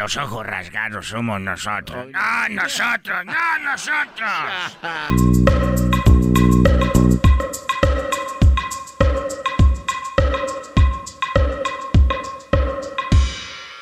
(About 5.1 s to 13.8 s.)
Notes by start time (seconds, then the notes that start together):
Already playing: B1
5.18 shaker
5.34 shaker
5.47 kick, cross-stick, low woodblock, shaker
5.63 shaker
5.77 shaker
5.93 low woodblock, shaker
6.06 B1, kick, shaker
6.22 shaker
6.36 low woodblock, shaker
6.52 shaker
6.65 kick, cross-stick, shaker
6.81 low woodblock, shaker
6.95 B1, shaker
7.11 shaker
7.24 kick, low woodblock, shaker
7.40 cross-stick, shaker
7.54 shaker
7.69 low woodblock, shaker
7.83 kick, cross-stick, shaker
7.99 shaker
8.12 low woodblock, shaker
8.28 shaker
8.42 kick, shaker
8.57 low woodblock, shaker
8.71 shaker
8.87 shaker
9.01 kick, cross-stick, low woodblock, shaker
9.17 shaker
9.30 shaker
9.46 low woodblock, shaker
9.59 kick, shaker
9.75 shaker
9.89 low woodblock, shaker
10.04 shaker
10.18 kick, cross-stick, shaker
10.34 low woodblock, shaker
10.48 shaker
10.64 shaker
10.77 kick, low woodblock, shaker
10.93 shaker
11.07 shaker
11.22 low woodblock, shaker
11.36 kick, cross-stick, shaker
11.52 shaker
11.65 low woodblock, shaker
11.81 shaker
11.94 kick, shaker
12.10 cross-stick, low woodblock, shaker
12.24 shaker
12.40 shaker
12.53 kick, cross-stick, low woodblock, shaker
12.69 shaker
12.83 shaker
12.98 low woodblock, shaker
13.12 kick, crash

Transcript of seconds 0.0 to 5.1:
los ojos rasgados somos nosotros. No, nosotros, no, nosotros.